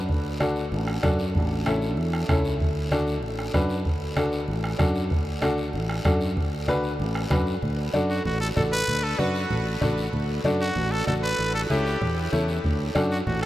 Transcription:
0.09 fingered electric bass D2, bombo low, high conga, long guiro
0.40 upright piano D4 F#4 A4, bombo rim, high conga, short guiro
0.56 short guiro
0.72 fingered electric bass A1, high conga, long guiro
0.88 bombo rim
1.03 fingered electric bass F#2, upright piano D4 F#4 A4, bombo low, bombo rim, high conga, short guiro
1.19 short guiro
1.35 fingered electric bass A1, bombo low, high conga, long guiro
1.66 upright piano C#4 E4 A4, bombo rim, high conga, short guiro
1.81 short guiro
1.97 fingered electric bass E2, high conga, long guiro
2.13 bombo rim
2.28 fingered electric bass C#2, upright piano C#4 E4 A4, bombo low, bombo rim, high conga, short guiro
2.45 short guiro
2.60 fingered electric bass D2, bombo low, high conga, long guiro
2.91 upright piano D4 F#4 A4, bombo rim, high conga, short guiro
3.07 short guiro
3.23 fingered electric bass A1, high conga, long guiro
3.39 bombo rim
3.54 fingered electric bass F#2, upright piano D4 F#4 B4, bombo low, bombo rim, high conga, short guiro
3.69 short guiro
3.85 fingered electric bass D2, bombo low, high conga, long guiro
4.16 upright piano D4 F#4 A4, bombo rim, high conga, short guiro
4.32 short guiro
4.48 fingered electric bass A1, high conga, long guiro
4.64 bombo rim
4.78 fingered electric bass F#2, upright piano D4 F#4 A4, bombo low, bombo rim, high conga, short guiro
4.95 short guiro
5.10 fingered electric bass D2, bombo low, high conga, long guiro
5.41 upright piano D4 F#4 A4, bombo rim, high conga, short guiro
5.58 short guiro
5.73 fingered electric bass A1, high conga, long guiro
5.89 bombo rim
6.05 fingered electric bass F#2, upright piano D4 F#4 A4, bombo low, bombo rim, high conga, short guiro
6.21 short guiro
6.37 fingered electric bass D2, bombo low, high conga, long guiro
6.68 upright piano D4 F#4 B4, bombo rim, high conga, short guiro
6.84 short guiro
6.99 fingered electric bass A1, high conga, long guiro
7.15 bombo rim
7.30 fingered electric bass F#2, upright piano D4 F#4 B4, bombo low, bombo rim, high conga, short guiro
7.47 short guiro
7.62 fingered electric bass D2, high conga, low conga, long guiro
7.93 fingered electric bass F#2, upright piano D4 F#4 A4, high conga, short guiro
8.10 trumpet F#4, short guiro
8.25 fingered electric bass A1, trumpet F#4, high conga, low conga, long guiro
8.40 trumpet A4
8.56 fingered electric bass A1, upright piano D4 F#4 A4, trumpet A4, high conga, low conga, short guiro
8.72 trumpet B4, short guiro
8.88 fingered electric bass D2, high conga, low conga, long guiro
9.04 trumpet A4
9.18 fingered electric bass F#2, upright piano D4 F#4 B4, trumpet F#4, high conga, short guiro
9.35 short guiro
9.51 fingered electric bass A1, high conga, low conga, long guiro
9.81 fingered electric bass A1, upright piano D4 F#4 A4, high conga, low conga, short guiro
9.98 short guiro
10.13 fingered electric bass D2, high conga, low conga, long guiro
10.44 fingered electric bass F#2, upright piano D4 F#4 A4, high conga, short guiro
10.61 trumpet F#4, short guiro
10.76 fingered electric bass A1, high conga, low conga, long guiro
10.91 trumpet A4
11.07 fingered electric bass A1, upright piano D4 F#4 A4, trumpet A4, high conga, short guiro
11.23 trumpet B4, short guiro
11.39 fingered electric bass A1, high conga, long guiro
11.55 trumpet A4
11.70 fingered electric bass C#2, upright piano C#4 E4 A4, trumpet G4, high conga, short guiro
11.86 short guiro
12.01 fingered electric bass E2, high conga, low conga, long guiro
12.32 fingered electric bass E2, upright piano C#4 E4 A4, high conga, short guiro
12.48 short guiro
12.64 fingered electric bass D2, bombo low, high conga, long guiro
12.95 fingered electric bass F#2, upright piano D4 F#4 A4, bombo rim, high conga, short guiro
13.11 trumpet F#4, short guiro
13.26 fingered electric bass A1, trumpet F#4, high conga, low conga, long guiro
13.41 trumpet A4

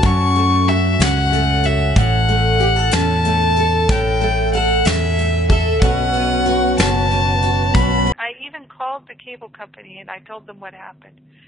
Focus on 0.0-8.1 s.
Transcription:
Already playing: nylon-string guitar A3 C#4 F#4
0.03 nylon-string guitar F#2, fretless electric bass F#2, violin C#6, kick, closed hi-hat
0.35 nylon-string guitar A3, closed hi-hat
0.68 nylon-string guitar F#4, violin E5, closed hi-hat
0.99 fretless electric bass C#2, nylon-string guitar C#4, violin F#5, snare, closed hi-hat
1.32 nylon-string guitar A3, closed hi-hat
1.64 nylon-string guitar F#4, violin E5, closed hi-hat
1.96 fretless electric bass A1, nylon-string guitar A2, violin F#5, kick, closed hi-hat
2.28 nylon-string guitar A3, closed hi-hat
2.60 nylon-string guitar G4, closed hi-hat
2.76 nylon-string guitar A4
2.91 fretless electric bass E2, nylon-string guitar C#4, violin A5, snare, closed hi-hat
3.25 nylon-string guitar A3, closed hi-hat
3.56 nylon-string guitar A4, closed hi-hat
3.89 fretless electric bass A1, nylon-string guitar A2, violin G5, kick, closed hi-hat
4.21 nylon-string guitar A3, closed hi-hat
4.53 nylon-string guitar A4, violin F#5, closed hi-hat
4.85 fretless electric bass E2, nylon-string guitar C#4, violin E5, snare, closed hi-hat
5.19 nylon-string guitar A3, closed hi-hat
5.49 nylon-string guitar A4, violin E5, kick, closed hi-hat
5.81 fretless electric bass B1, nylon-string guitar B2, tonewheel organ F#3 B3 C#4, violin F#5, kick, closed hi-hat
6.14 nylon-string guitar B3, closed hi-hat
6.46 nylon-string guitar F#4, closed hi-hat
6.78 fretless electric bass F#1, nylon-string guitar C#4, violin A5, snare, closed hi-hat
7.11 nylon-string guitar B3, closed hi-hat
7.42 nylon-string guitar F#4, closed hi-hat
7.74 fretless electric bass B1, nylon-string guitar B2, violin B5, kick, closed hi-hat
8.06 nylon-string guitar B3, closed hi-hat

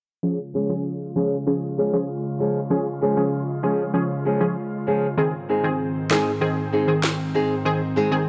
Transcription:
0.23 analog synth pad C#3 G#3 F4, synth stab F3 C#4 G#4
0.54 nylon-string guitar F3 G#3 C#4 G#4
0.69 synth stab F3 C#4 G#4
1.16 nylon-string guitar F3 G#3 C#4 G#4, synth stab F3 C#4 G#4
1.47 synth stab F3 C#4 G#4
1.77 nylon-string guitar F3 G#3 C#4 G#4
1.93 synth stab F3 C#4 G#4
2.39 nylon-string guitar F3 G#3 C#4 G#4
2.70 synth stab F3 C#4 G#4
3.01 nylon-string guitar F3 G#3 C#4 G#4
3.17 synth stab F3 C#4 G#4
3.63 nylon-string guitar F3 G#3 C#4 G#4, synth stab F3 C#4 G#4
3.94 synth stab F3 C#4 G#4
4.25 nylon-string guitar F3 G#3 C#4 G#4
4.40 synth stab F3 C#4 G#4
4.87 nylon-string guitar F3 G#3 C#4 G#4
5.18 analog synth pad G#2 D#3 C4, synth stab D#3 C4 G#4
5.49 nylon-string guitar G#3 C4 D#4 G#4
5.64 synth stab D#3 C4 G#4
6.10 synth stab D#3 C4 G#4, nylon-string guitar G#3 C4 D#4 G#4, snare, clap
6.41 synth stab D#3 C4 G#4
6.72 nylon-string guitar G#3 C4 D#4 G#4
6.88 synth stab D#3 C4 G#4
7.03 snare, clap
7.34 nylon-string guitar G#3 C4 D#4 G#4
7.65 synth stab D#3 C4 G#4
7.96 nylon-string guitar G#3 C4 D#4 G#4
8.11 synth stab D#3 C4 G#4

